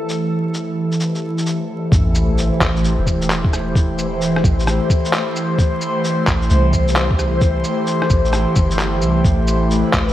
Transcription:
Already playing: analog synth pad E3 A3 G4 C5, synth texture A4
0.09 shaker
0.54 shaker
0.92 shaker
1.00 shaker
1.15 shaker
1.38 shaker
1.46 shaker
1.92 808-style bass A1, kick, sub drop, shaker
2.07 analog synth pad A3
2.15 cabasa
2.24 analog synth pad C5
2.35 analog synth pad G4, shaker
2.61 808-style bass A1, kick, clap, cabasa
2.76 shaker
2.84 shaker
2.99 808-style bass E1
3.07 kick, cabasa
3.22 shaker
3.30 clap, shaker
3.44 kick
3.53 cross-stick, cabasa
3.75 kick, shaker
3.99 cabasa
4.22 shaker
4.36 cross-stick
4.44 808-style bass A1, kick, cabasa
4.59 shaker
4.67 cross-stick, shaker
4.90 kick, cabasa
5.05 shaker
5.13 clap, shaker
5.36 cabasa
5.59 kick, shaker
5.82 cabasa
6.05 shaker
6.27 808-style bass A1, kick, clap, cabasa
6.42 shaker
6.50 808-style bass C2, shaker
6.73 kick, cabasa
6.88 shaker
6.96 clap, shaker
7.11 kick
7.19 cross-stick, cabasa
7.41 kick, shaker
7.64 cabasa
7.87 shaker
8.02 cross-stick
8.10 808-style bass A1, kick, cabasa
8.25 shaker
8.33 cross-stick, shaker
8.56 808-style bass G1, kick, cabasa
8.71 shaker
8.79 clap, shaker
9.02 808-style bass C2, cabasa
9.25 808-style bass A1, kick, shaker
9.48 cabasa
9.57 analog synth pad B4
9.71 shaker
9.93 808-style bass A1, kick, clap, cabasa
10.08 shaker

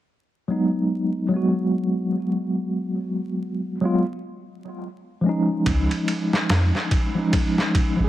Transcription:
0.48 tine electric piano F#3 G#3 B3 D#4
1.29 tine electric piano F#3 G#3
1.34 tine electric piano B3 F#4
3.81 tine electric piano F#3 G#3 B3
3.85 tine electric piano F4
5.21 tine electric piano F3 G#3
5.26 tine electric piano C#4 D#4
5.66 808-style bass C#2, kick, ride
5.91 ride
6.08 ride
6.33 snare
6.50 808-style bass F2, snare, ride
6.75 snare
6.91 kick, ride
7.15 tine electric piano F3 G#3 C#4 D#4
7.33 kick, ride
7.58 snare
7.75 kick, ride
7.96 808-style bass G#1, tine electric piano F3 G#3
8.02 tine electric piano C#4 G#4

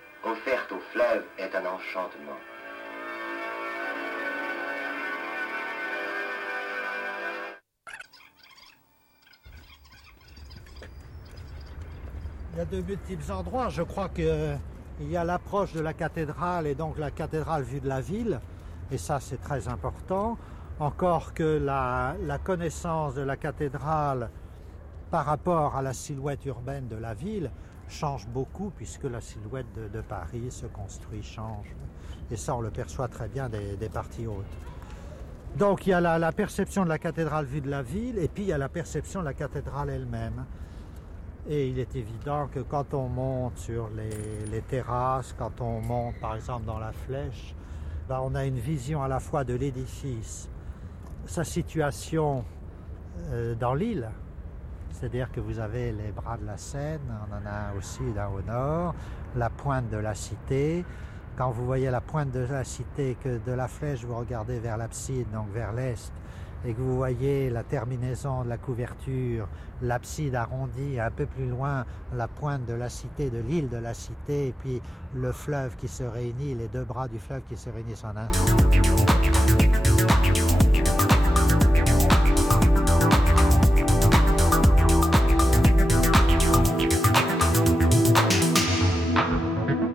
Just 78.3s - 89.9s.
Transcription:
Already playing: sub bass E1, analog synth pad F#3 E4 A4, ambient pad B3 E4 A4 C#5
78.33 acid bass F#2, open hi-hat
78.47 sub bass F#1, acid bass F#3, closed hi-hat, mid tom, shaker
78.58 acid bass F#2, kick, closed hi-hat, shaker
78.71 acid bass F#2, shaker
78.84 sub bass F#1, acid bass E2, open hi-hat
78.97 acid bass F#2, closed hi-hat, mid tom, shaker
79.09 acid bass F#3, kick, clap, closed hi-hat, shaker
79.23 acid bass F#1, sub bass C#2, shaker
79.34 acid bass F#2, clap, open hi-hat
79.48 acid bass A2, closed hi-hat, mid tom, shaker
79.59 sub bass F#1, acid bass C#3, kick, closed hi-hat, shaker
79.73 acid bass A3, shaker
79.85 sub bass C#2, acid bass F#2, mid tom, open hi-hat
79.98 acid bass F#3, closed hi-hat, mid tom, shaker
80.10 acid bass F#2, kick, clap, closed hi-hat, shaker
80.23 sub bass F#1, acid bass F#2, shaker
80.35 acid bass E2, open hi-hat
80.48 sub bass E1, acid bass F#2, closed hi-hat, shaker
80.60 acid bass E3, analog synth pad E3 D4 G4, ambient pad B3, kick, closed hi-hat, shaker
80.71 acid bass E1, ambient pad E4, shaker
80.86 sub bass E1, acid bass E2, open hi-hat
80.99 acid bass G2, closed hi-hat, high woodblock, shaker
81.10 acid bass B2, kick, clap, closed hi-hat, shaker
81.24 sub bass B1, acid bass G3, shaker
81.36 acid bass E2, open hi-hat, high woodblock
81.48 acid bass E3, closed hi-hat, mid tom, shaker
81.61 sub bass E1, acid bass E2, ambient pad D5, kick, closed hi-hat, shaker
81.75 acid bass E2, shaker
81.86 sub bass E1, acid bass D2, mid tom, open hi-hat
82.00 acid bass E2, closed hi-hat, shaker
82.11 acid bass E3, kick, clap, closed hi-hat, shaker
82.25 sub bass D1, acid bass E1, shaker
82.37 acid bass E2, open hi-hat
82.50 sub bass E1, acid bass G2, closed hi-hat, mid tom, high woodblock, shaker
82.62 acid bass B2, kick, closed hi-hat, shaker
82.76 acid bass G3, shaker
82.87 sub bass E1, acid bass E2, open hi-hat
83.01 acid bass E3, closed hi-hat, mid tom, shaker
83.12 acid bass E2, kick, clap, closed hi-hat, shaker
83.26 sub bass B1, acid bass E2, shaker
83.37 acid bass D2, clap, open hi-hat, high woodblock
83.51 acid bass E2, closed hi-hat, mid tom, shaker
83.63 sub bass E1, acid bass E3, kick, closed hi-hat, shaker
83.76 acid bass E1, shaker
83.88 sub bass E1, acid bass E2, mid tom, open hi-hat
84.02 acid bass G2, closed hi-hat, mid tom, shaker
84.13 acid bass B2, kick, clap, closed hi-hat, shaker
84.27 sub bass D1, acid bass G3, shaker
84.38 acid bass E2, open hi-hat
84.52 sub bass E1, acid bass E3, closed hi-hat, high woodblock, shaker
84.64 acid bass E2, analog synth pad E4, kick, closed hi-hat, shaker
84.77 acid bass E2, shaker
84.89 sub bass E1, acid bass D2, open hi-hat
85.02 acid bass E2, closed hi-hat, high woodblock, shaker
85.14 acid bass E3, kick, clap, closed hi-hat, shaker
85.28 acid bass E1, sub bass B1, ambient pad E5, shaker
85.39 acid bass E2, open hi-hat, high woodblock
85.53 acid bass G2, closed hi-hat, mid tom, shaker
85.64 sub bass E1, acid bass B2, kick, closed hi-hat, shaker
85.78 acid bass G3, shaker
85.90 sub bass E1, acid bass E2, mid tom, open hi-hat
86.03 acid bass E3, closed hi-hat, shaker
86.15 acid bass E2, kick, clap, closed hi-hat, shaker
86.29 sub bass D1, acid bass E2, shaker
86.40 acid bass D2, open hi-hat
86.53 sub bass E1, acid bass E2, closed hi-hat, mid tom, high woodblock, shaker
86.65 acid bass E3, closed hi-hat, shaker
86.79 acid bass E1, shaker
86.91 acid bass E2, open hi-hat
87.04 acid bass G2, closed hi-hat, mid tom, high woodblock, shaker
87.16 acid bass B2, clap, closed hi-hat, shaker
87.28 acid bass G3, shaker
87.41 acid bass E2, clap, open hi-hat, high woodblock
87.54 acid bass E3, closed hi-hat, mid tom, shaker
87.66 acid bass E2, closed hi-hat, shaker
87.80 acid bass E2, shaker
87.91 acid bass E3, mid tom, open hi-hat
88.05 acid bass B2, closed hi-hat, mid tom, shaker
88.16 acid bass A2, clap, closed hi-hat, shaker
88.30 acid bass F#2, snare, shaker
88.42 acid bass E3, open hi-hat
88.55 acid bass F#2, snare, closed hi-hat, high woodblock, shaker
88.67 acid bass F#2, analog synth pad F#2 E3 A4, ambient pad F#3
88.81 acid bass F#2
88.92 acid bass E2
89.06 acid bass F#2
89.17 acid bass F#3, clap
89.29 acid bass F#1, ambient pad A4 C#5
89.43 acid bass F#2
89.56 acid bass A2
89.68 acid bass C#3
89.82 acid bass A3

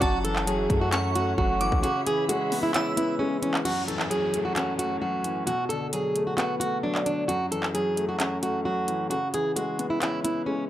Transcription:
Already playing: string section F#4 F#5
0.01 808-style bass F#1, grand piano F#2, steel-string acoustic guitar F#4, string section C#5 E5, synth bell A5, kick, closed hi-hat
0.24 grand piano E3, steel-string acoustic guitar A4, closed hi-hat
0.36 clap
0.47 grand piano F#3, steel-string acoustic guitar G#4, closed hi-hat
0.69 808-style bass F#2, grand piano A3, kick, closed hi-hat
0.81 steel-string acoustic guitar F#4
0.92 grand piano C#4, steel-string acoustic guitar F#4, synth bell C#6, clap, closed hi-hat
1.15 grand piano A3, steel-string acoustic guitar F#4, closed hi-hat
1.38 808-style bass F#1, grand piano F#3, steel-string acoustic guitar F#4, kick
1.61 grand piano E3, synth bell D6, closed hi-hat
1.72 808-style bass C#2, kick
1.83 grand piano C#3, steel-string acoustic guitar F#4, string section G#4 E5 B5, closed hi-hat
2.06 grand piano E3, steel-string acoustic guitar G#4, closed hi-hat
2.29 grand piano G#3, steel-string acoustic guitar F#4, closed hi-hat
2.52 grand piano B3, open hi-hat
2.63 steel-string acoustic guitar E4
2.74 grand piano C#4, steel-string acoustic guitar E4, synth bell E6, clap, closed hi-hat
2.97 grand piano B3, steel-string acoustic guitar E4, closed hi-hat
3.19 grand piano G#3, steel-string acoustic guitar C#4
3.42 grand piano E3, steel-string acoustic guitar C#4, closed hi-hat
3.54 clap
3.65 grand piano F#2, steel-string acoustic guitar F#4, closed hi-hat, crash, downlifter
3.88 grand piano E3, steel-string acoustic guitar A4, closed hi-hat
3.99 clap
4.10 grand piano F#3, steel-string acoustic guitar G#4, closed hi-hat
4.34 grand piano A3, closed hi-hat
4.45 steel-string acoustic guitar F#4
4.56 grand piano C#4, steel-string acoustic guitar F#4, clap, closed hi-hat
4.79 grand piano A3, steel-string acoustic guitar F#4, closed hi-hat
5.01 grand piano F#3, steel-string acoustic guitar F#4
5.24 grand piano E3, closed hi-hat
5.47 grand piano B2, steel-string acoustic guitar F#4, closed hi-hat
5.69 grand piano D3, steel-string acoustic guitar A4, closed hi-hat
5.93 grand piano F#3, steel-string acoustic guitar G#4, closed hi-hat
6.15 grand piano A3, closed hi-hat
6.27 steel-string acoustic guitar F#4
6.37 grand piano B3, steel-string acoustic guitar F#4, clap, closed hi-hat
6.60 grand piano A3, steel-string acoustic guitar F#4, closed hi-hat
6.83 grand piano F#3, steel-string acoustic guitar D4
6.95 clap
7.06 grand piano D3, steel-string acoustic guitar D4, closed hi-hat
7.28 grand piano F#2, steel-string acoustic guitar F#4, closed hi-hat
7.51 grand piano E3, steel-string acoustic guitar A4, closed hi-hat
7.63 clap
7.74 grand piano F#3, steel-string acoustic guitar G#4, closed hi-hat
7.97 grand piano A3, closed hi-hat
8.09 steel-string acoustic guitar F#4
8.20 grand piano C#4, steel-string acoustic guitar F#4, clap, closed hi-hat
8.42 grand piano A3, steel-string acoustic guitar F#4, closed hi-hat
8.65 grand piano F#3, steel-string acoustic guitar F#4
8.88 grand piano E3, closed hi-hat
9.10 grand piano C#3, steel-string acoustic guitar F#4, closed hi-hat
9.33 grand piano E3, steel-string acoustic guitar G#4, closed hi-hat
9.56 grand piano G#3, steel-string acoustic guitar F#4, closed hi-hat
9.79 grand piano B3, closed hi-hat
9.90 steel-string acoustic guitar E4
10.02 grand piano C#4, steel-string acoustic guitar E4, clap, closed hi-hat
10.24 grand piano B3, steel-string acoustic guitar E4, closed hi-hat
10.46 grand piano G#3, steel-string acoustic guitar C#4

